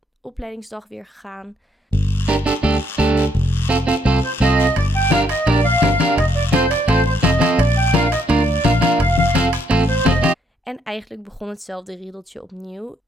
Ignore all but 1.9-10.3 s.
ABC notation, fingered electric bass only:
X:1
M:4/4
L:1/8
Q:1/4=170
K:Gm
V:1 name="Fingered electric bass" clef=bass
G,,,4 D,, z D,,2 | F,,,4 C,, z C,,2 | G,,,4 B,,,2 G,,, z | F,,,4 A,,,2 F,,, z |
B,,,4 D,,2 B,,, z | F,,,4 A,,,2 F,,, z |]